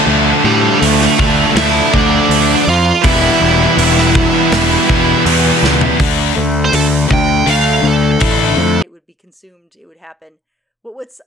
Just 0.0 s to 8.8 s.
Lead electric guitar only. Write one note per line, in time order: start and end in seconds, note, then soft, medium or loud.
0.45 0.79 G3 medium
0.45 0.80 G4 medium
0.80 1.52 A3 medium
0.80 1.51 A4 medium
1.57 1.91 E4 medium
1.57 1.94 E5 loud
1.93 2.63 D4 medium
1.93 2.69 D5 loud
2.69 3.03 F4 medium
2.69 3.05 F5 loud
3.05 5.22 E4 medium
3.05 5.22 E5 medium
6.65 6.73 C5 medium
6.75 6.85 A4 medium
7.13 7.50 G5 loud
7.50 7.87 F5 medium
7.88 8.82 A4 medium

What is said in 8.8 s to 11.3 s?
it would be consumed, it would happen. What what's